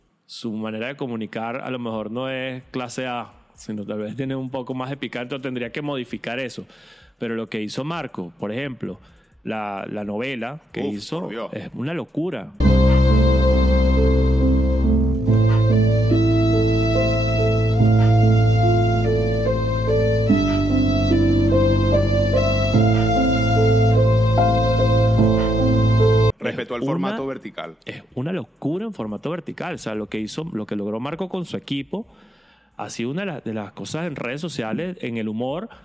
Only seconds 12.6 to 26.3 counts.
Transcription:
Already playing: double bass C2
12.64 felt piano C2, violin section C5
13.09 felt piano A3
13.51 felt piano C4
13.97 felt piano A4
14.40 felt piano C4
14.84 felt piano A3
15.27 double bass A1, felt piano A2, violin section C5
15.69 felt piano A3, violin section D5
16.10 felt piano E4, violin section E5
16.53 felt piano A4
16.95 felt piano C5
17.38 felt piano A4
17.79 felt piano A2, violin section F5
18.22 felt piano A3
18.63 felt piano F4
19.04 felt piano A4, violin section D5
19.46 felt piano C5, violin section C5
19.87 felt piano A4, violin section D5
20.29 double bass G1, felt piano G2, violin section E5
20.70 felt piano C4, violin section E5
21.10 felt piano E4, violin section D5
21.50 violin section C5, felt piano C5
21.92 felt piano D5, violin section D5
22.33 felt piano C5, violin section E5
22.73 double bass A1, felt piano A2, violin section F5
23.15 felt piano C4
23.56 felt piano A4
23.96 felt piano C5, violin section C5
24.38 felt piano F5
24.79 felt piano C5
25.18 felt piano A2, violin section C5
25.59 felt piano C4
26.00 felt piano A4

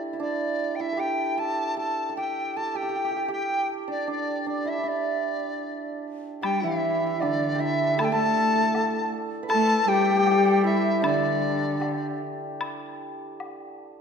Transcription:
Already playing: hammered dulcimer D4 E4 G4 A4
0.13 hammered dulcimer E4
0.20 hammered dulcimer D4, dizi D5
0.75 dizi G5
0.80 hammered dulcimer E4, dizi E5
0.92 hammered dulcimer A4
0.97 hammered dulcimer G4, dizi G5
1.38 hammered dulcimer A4, dizi A5
1.77 hammered dulcimer A4, dizi A5
2.09 hammered dulcimer A4
2.16 hammered dulcimer G4, dizi G5
2.56 hammered dulcimer A4, dizi A5
2.75 hammered dulcimer G4, dizi G5
2.83 hammered dulcimer G4
2.89 hammered dulcimer G4
2.96 hammered dulcimer G4
3.04 hammered dulcimer G4
3.11 hammered dulcimer G4
3.17 hammered dulcimer G4
3.28 hammered dulcimer G4
3.33 dizi G5
3.88 hammered dulcimer D4, dizi D5
4.07 hammered dulcimer D4, dizi D5
4.46 hammered dulcimer D4, dizi D5
4.65 hammered dulcimer E4, dizi E5
4.78 hammered dulcimer E4
4.83 hammered dulcimer D4
4.88 dizi D5
6.42 cello G3, xiao G4, hammered dulcimer G4, dizi G5, high woodblock
6.61 cello E3, xiao E4, hammered dulcimer E4, dizi E5
7.20 cello D3, xiao D4, hammered dulcimer D4, dizi D5, low woodblock
7.55 hammered dulcimer G4
7.60 hammered dulcimer E4, dizi E5
7.98 cello A3, hammered dulcimer A4, xiao A4, dizi A5, high woodblock
8.04 dizi G5
8.12 cello A3, hammered dulcimer A4, xiao A4, dizi A5
8.75 low woodblock
9.43 hammered dulcimer B4
9.48 cello A3, hammered dulcimer A4, xiao A4, dizi A5, high woodblock
9.87 cello G3, hammered dulcimer G4, xiao G4, dizi G5
9.94 hammered dulcimer G4
10.01 hammered dulcimer G4
10.10 hammered dulcimer G4
10.16 hammered dulcimer G4
10.24 hammered dulcimer G4, low woodblock
10.31 hammered dulcimer G4
10.45 hammered dulcimer G4
10.64 xiao E4, hammered dulcimer E4, dizi E5
11.02 cello D3, hammered dulcimer D4, xiao D4, dizi D5, high woodblock
11.72 hammered dulcimer A4
11.80 hammered dulcimer G4, low woodblock
12.61 high woodblock
13.40 low woodblock

